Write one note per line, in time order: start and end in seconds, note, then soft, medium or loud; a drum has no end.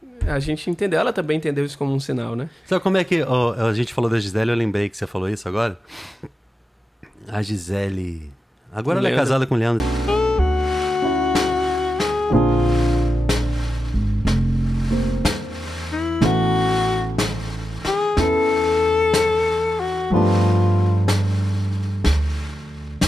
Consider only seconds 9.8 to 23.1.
9.80 10.34 B1 medium
9.80 12.30 A3 soft
9.80 12.32 B3 soft
9.80 11.01 C#4 soft
9.80 12.32 D4 soft
9.80 11.04 F#4 medium
10.08 10.41 A4 medium
10.38 12.28 D2 medium
10.38 12.01 F#4 medium
10.38 brush sweep soft
11.02 12.32 C#4 soft
11.02 12.32 E4 soft
11.02 12.33 F#4 soft
11.35 brush sweep soft
11.35 snare soft
11.35 hi-hat pedal soft
12.00 12.35 G#4 medium
12.00 snare soft
12.30 13.90 A#1 medium
12.30 16.20 D3 soft
12.30 14.89 A#3 soft
12.30 14.90 C4 soft
12.30 16.22 D4 soft
12.30 13.30 F4 medium
12.30 brush sweep soft
12.35 16.23 G#4 medium
13.29 brush sweep soft
13.29 snare soft
13.29 hi-hat pedal soft
13.94 14.24 G#1 medium
14.25 15.19 F1 medium
14.25 brush sweep soft
14.25 snare soft
14.91 16.21 A#3 soft
14.91 16.22 C4 soft
15.24 16.17 E2 medium
15.24 brush sweep soft
15.24 snare soft
15.24 hi-hat pedal medium
15.92 16.26 E4 medium
16.21 17.80 A1 medium
16.21 20.11 E3 soft
16.21 20.11 A3 soft
16.21 18.16 B3 soft
16.21 18.17 C#4 soft
16.21 17.20 F#4 medium
16.21 20.12 B4 soft
16.21 brush sweep soft
16.21 snare soft
17.18 brush sweep soft
17.18 snare soft
17.18 hi-hat pedal soft
17.85 18.21 G#4 medium
17.85 muted upright bass stroke soft
17.85 snare soft
18.17 20.07 E2 medium
18.17 20.12 B3 soft
18.17 20.12 C#4 soft
18.17 20.12 E4 soft
18.17 19.81 A4 medium
18.17 20.13 A4 soft
18.17 brush sweep soft
18.17 snare soft
19.14 brush sweep soft
19.14 snare soft
19.14 hi-hat pedal soft
19.80 20.14 F#4 medium
20.10 22.01 G2 medium
20.10 23.08 F3 medium
20.10 23.08 A3 soft
20.10 23.08 B3 soft
20.10 21.09 F4 medium
20.10 brush sweep soft
20.15 23.08 D4 soft
20.15 23.08 G4 medium
21.08 brush sweep soft
21.08 snare soft
21.08 hi-hat pedal soft
22.04 22.99 D2 medium
22.04 brush sweep soft
22.04 snare soft
23.01 23.08 F2 medium
23.01 brush sweep soft
23.01 snare soft
23.01 hi-hat pedal soft